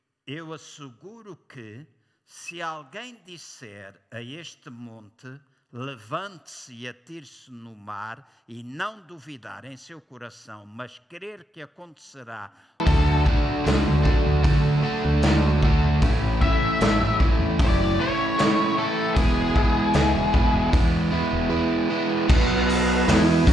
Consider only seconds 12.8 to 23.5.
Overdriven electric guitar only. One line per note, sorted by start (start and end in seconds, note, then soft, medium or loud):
12.86 13.25 D3 medium
12.86 13.26 A3 medium
12.86 13.25 D4 medium
12.86 13.25 F#4 medium
13.26 13.63 D3 medium
13.26 13.65 A3 medium
13.26 13.64 D4 medium
13.26 13.65 F#4 medium
13.64 14.02 D3 medium
13.64 14.03 A3 medium
13.64 14.03 D4 medium
13.64 14.04 F#4 medium
14.03 14.42 D3 medium
14.03 14.43 A3 medium
14.03 14.43 D4 medium
14.03 14.43 F#4 medium
14.43 14.81 D3 medium
14.43 14.81 A3 medium
14.43 14.82 D4 loud
14.43 14.82 F#4 medium
14.82 15.22 D3 medium
14.82 15.22 A3 medium
14.82 15.23 D4 medium
14.82 15.23 F#4 medium
15.23 15.62 D3 medium
15.23 15.63 A3 medium
15.23 15.63 D4 medium
15.23 15.64 F#4 medium
15.63 16.00 D3 medium
15.63 16.00 A3 medium
15.63 16.00 D4 medium
15.63 16.01 F#4 medium
16.02 16.41 A2 medium
16.02 16.42 E3 medium
16.02 16.42 A3 medium
16.02 16.42 C#4 medium
16.02 16.42 E4 medium
16.42 16.79 A2 medium
16.42 16.81 E3 medium
16.42 16.80 A3 medium
16.42 16.81 C#4 medium
16.42 16.82 E4 medium
16.81 17.20 A2 medium
16.81 17.21 E3 medium
16.81 17.21 A3 medium
16.81 17.21 C#4 loud
16.81 17.22 E4 medium
17.21 17.58 A2 medium
17.21 17.58 E3 medium
17.21 17.59 A3 medium
17.21 17.59 C#4 medium
17.21 17.60 E4 medium
17.59 17.99 A2 medium
17.59 17.99 E3 medium
17.59 18.00 A3 medium
17.59 18.00 C#4 loud
17.59 18.00 E4 medium
18.00 18.37 A2 medium
18.00 18.38 E3 medium
18.00 18.38 A3 medium
18.00 18.38 C#4 medium
18.00 18.39 E4 medium
18.38 18.76 A2 medium
18.38 18.76 E3 medium
18.38 18.77 A3 medium
18.38 18.77 C#4 medium
18.38 18.77 E4 medium
18.77 19.14 A2 medium
18.77 19.14 E3 medium
18.77 19.14 A3 medium
18.77 19.14 C#4 medium
18.77 19.15 E4 medium
19.17 19.56 E3 medium
19.17 19.56 G#3 medium
19.17 19.56 B3 medium
19.17 19.57 E4 loud
19.57 19.93 E3 medium
19.57 19.93 G#3 medium
19.57 19.93 B3 medium
19.57 19.94 E4 medium
19.94 20.31 E3 medium
19.94 20.32 G#3 medium
19.94 20.33 B3 loud
19.94 20.33 E4 medium
20.33 20.71 E3 medium
20.33 20.71 G#3 medium
20.33 20.72 B3 medium
20.33 20.73 E4 medium
20.72 21.09 E3 medium
20.72 21.10 G#3 medium
20.72 21.11 B3 medium
20.72 21.11 E4 medium
21.11 21.48 E3 medium
21.11 21.49 G#3 medium
21.11 21.49 B3 medium
21.11 21.50 E4 medium
21.50 21.88 E3 medium
21.50 21.89 G#3 medium
21.50 21.89 B3 medium
21.50 21.89 E4 medium
21.89 22.27 E3 medium
21.89 22.27 G#3 medium
21.89 22.27 B3 medium
21.89 22.27 E4 medium
22.28 23.06 B2 medium
22.28 23.06 F#3 medium
22.28 23.06 B3 loud
23.08 23.46 E3 medium
23.08 23.46 B3 medium
23.08 23.46 E4 loud
23.47 23.53 F#3 medium
23.47 23.53 C#4 medium
23.47 23.53 F#4 medium